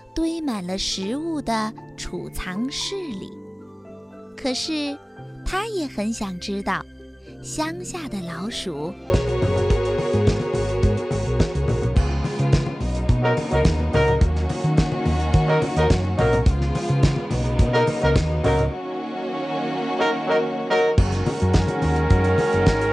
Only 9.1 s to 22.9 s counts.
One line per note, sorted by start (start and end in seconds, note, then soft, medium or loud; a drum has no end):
9.10 11.93 B3 medium
9.10 11.93 F#4 medium
9.10 11.92 G#4 medium
9.10 11.92 A#4 medium
9.10 11.92 C#5 medium
9.10 kick medium
9.10 closed hi-hat medium
9.10 muted conga soft
9.14 snare loud
9.28 closed hi-hat soft
9.28 muted conga soft
9.42 9.71 F#1 medium
9.42 open hi-hat medium
9.42 high conga medium
9.42 low conga medium
9.56 closed hi-hat soft
9.56 low conga medium
9.70 9.94 G#1 medium
9.70 kick loud
9.70 closed hi-hat medium
9.85 closed hi-hat soft
9.98 open hi-hat medium
9.98 high conga medium
10.13 10.36 G#2 medium
10.13 closed hi-hat soft
10.27 kick medium
10.27 snare loud
10.27 closed hi-hat medium
10.40 closed hi-hat soft
10.40 high conga medium
10.54 10.79 G#1 medium
10.54 open hi-hat medium
10.54 high conga medium
10.69 closed hi-hat soft
10.83 10.95 G#2 loud
10.83 kick medium
10.83 closed hi-hat medium
10.97 closed hi-hat soft
10.97 muted conga soft
11.11 11.24 G#1 loud
11.11 open hi-hat medium
11.11 high conga medium
11.26 11.38 B1 medium
11.26 closed hi-hat soft
11.39 kick medium
11.39 snare loud
11.39 closed hi-hat medium
11.39 muted conga soft
11.55 11.66 C#2 medium
11.55 closed hi-hat soft
11.68 11.80 B1 medium
11.68 open hi-hat medium
11.68 high conga medium
11.68 low conga medium
11.82 11.94 B1 medium
11.82 closed hi-hat soft
11.82 low conga medium
11.96 12.20 C#2 loud
11.96 12.80 C#3 medium
11.96 12.80 F3 medium
11.96 12.80 G#3 medium
11.96 12.80 B3 medium
11.96 12.80 F4 medium
11.96 kick loud
11.96 crash loud
11.96 muted conga soft
12.11 muted conga soft
12.24 open hi-hat medium
12.24 high conga medium
12.39 12.62 C#3 medium
12.39 closed hi-hat soft
12.53 kick medium
12.53 snare loud
12.53 closed hi-hat medium
12.53 muted conga soft
12.66 muted conga soft
12.66 high conga medium
12.80 13.04 B1 medium
12.80 14.20 C#3 medium
12.80 16.44 F#3 medium
12.80 16.44 A#3 medium
12.80 14.21 B3 medium
12.80 14.21 D#4 medium
12.80 open hi-hat medium
12.80 high conga medium
12.95 closed hi-hat medium
13.09 13.32 B2 loud
13.09 kick loud
13.09 closed hi-hat medium
13.23 13.32 F#3 medium
13.23 13.32 D#4 medium
13.23 13.32 A#4 medium
13.37 open hi-hat medium
13.37 high conga medium
13.51 13.63 C#2 medium
13.51 13.60 F#3 medium
13.51 13.60 D#4 medium
13.51 13.60 A#4 medium
13.51 closed hi-hat soft
13.65 13.89 D#2 medium
13.65 kick loud
13.65 snare loud
13.65 closed hi-hat medium
13.80 muted conga soft
13.93 14.17 C#2 medium
13.93 14.11 F#3 medium
13.93 14.11 D#4 medium
13.93 14.11 A#4 loud
13.93 open hi-hat medium
13.93 high conga medium
13.93 low conga medium
14.08 closed hi-hat soft
14.08 low conga medium
14.21 14.45 D#2 loud
14.21 16.45 D#3 medium
14.21 16.46 C#4 medium
14.21 16.46 F#4 medium
14.21 kick loud
14.21 closed hi-hat medium
14.21 muted conga soft
14.35 snare soft
14.49 open hi-hat medium
14.49 high conga medium
14.64 14.87 D#3 loud
14.64 closed hi-hat soft
14.77 kick medium
14.77 snare loud
14.77 closed hi-hat medium
14.92 muted conga soft
14.92 high conga medium
15.06 15.29 D#2 medium
15.06 open hi-hat medium
15.06 high conga medium
15.20 closed hi-hat soft
15.33 15.57 D#3 loud
15.33 kick loud
15.33 closed hi-hat medium
15.33 muted conga soft
15.48 15.57 F#3 medium
15.48 15.57 D#4 medium
15.48 15.57 A#4 medium
15.48 muted conga soft
15.62 open hi-hat medium
15.62 high conga medium
15.76 15.88 D#2 medium
15.76 15.85 F#3 medium
15.76 15.85 D#4 medium
15.76 15.85 A#4 medium
15.76 closed hi-hat soft
15.90 16.14 F#2 medium
15.90 kick loud
15.90 snare loud
15.90 closed hi-hat medium
16.05 muted conga soft
16.18 16.42 B1 medium
16.18 16.36 F#3 loud
16.18 16.36 D#4 medium
16.18 16.36 A#4 medium
16.18 open hi-hat medium
16.18 high conga medium
16.18 low conga medium
16.33 closed hi-hat soft
16.33 low conga medium
16.46 16.70 C#2 loud
16.46 18.71 C#3 medium
16.46 17.31 F3 medium
16.46 17.32 G#3 medium
16.46 18.71 B3 medium
16.46 17.31 F4 medium
16.46 kick loud
16.46 closed hi-hat medium
16.61 snare soft
16.61 muted conga soft
16.75 open hi-hat medium
16.75 high conga medium
16.89 17.13 C#3 medium
16.89 closed hi-hat soft
17.03 kick medium
17.03 snare loud
17.03 closed hi-hat medium
17.16 high conga medium
17.30 17.61 B1 loud
17.30 20.94 F#3 medium
17.30 18.70 A#3 medium
17.30 18.70 D#4 medium
17.30 open hi-hat medium
17.30 high conga medium
17.45 closed hi-hat soft
17.59 17.83 B2 loud
17.59 kick loud
17.59 closed hi-hat medium
17.59 muted conga soft
17.73 17.83 F#3 medium
17.73 17.82 D#4 loud
17.73 17.82 A#4 loud
17.87 open hi-hat medium
17.87 high conga medium
18.02 18.14 C#2 medium
18.02 18.11 F#3 medium
18.02 18.11 D#4 medium
18.02 18.11 A#4 loud
18.02 closed hi-hat soft
18.16 18.39 D#2 medium
18.16 kick loud
18.16 snare loud
18.16 closed hi-hat medium
18.16 muted conga soft
18.44 18.68 C#2 medium
18.44 18.62 F#3 loud
18.44 18.62 D#4 loud
18.44 18.62 A#4 loud
18.44 open hi-hat medium
18.44 high conga medium
18.44 low conga medium
18.59 closed hi-hat soft
18.59 low conga medium
18.72 20.95 D#3 medium
18.72 20.95 A#3 medium
18.72 20.95 C#4 medium
18.72 20.95 F#4 medium
19.99 20.08 F#3 loud
19.99 20.08 D#4 medium
19.99 20.09 A#4 loud
20.28 20.37 F#3 medium
20.28 20.37 D#4 medium
20.28 20.37 A#4 medium
20.70 20.88 F#3 loud
20.70 20.88 D#4 medium
20.70 20.88 A#4 loud
20.98 21.21 F#1 loud
20.98 22.92 D#3 medium
20.98 22.92 F#3 medium
20.98 22.92 G#3 medium
20.98 22.92 C#4 medium
20.98 22.92 F#4 medium
20.98 22.92 A#4 medium
20.98 kick loud
20.98 crash loud
20.98 muted conga soft
21.12 snare soft
21.12 closed hi-hat soft
21.26 open hi-hat medium
21.26 high conga medium
21.40 21.64 F#2 medium
21.40 closed hi-hat soft
21.54 kick loud
21.54 snare loud
21.54 closed hi-hat medium
21.68 closed hi-hat soft
21.68 high conga medium
21.82 22.06 D#2 medium
21.82 open hi-hat medium
21.82 high conga medium
21.96 closed hi-hat medium
22.10 22.34 F#2 loud
22.10 kick loud
22.10 closed hi-hat medium
22.24 closed hi-hat soft
22.24 muted conga soft
22.38 open hi-hat medium
22.38 high conga medium
22.53 22.67 F#1 medium
22.53 closed hi-hat soft
22.66 22.90 G#1 medium
22.66 kick loud
22.66 snare loud
22.66 closed hi-hat medium
22.81 closed hi-hat soft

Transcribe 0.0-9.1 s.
堆满了食物的储藏室里。可是，他也很想知道乡下的老鼠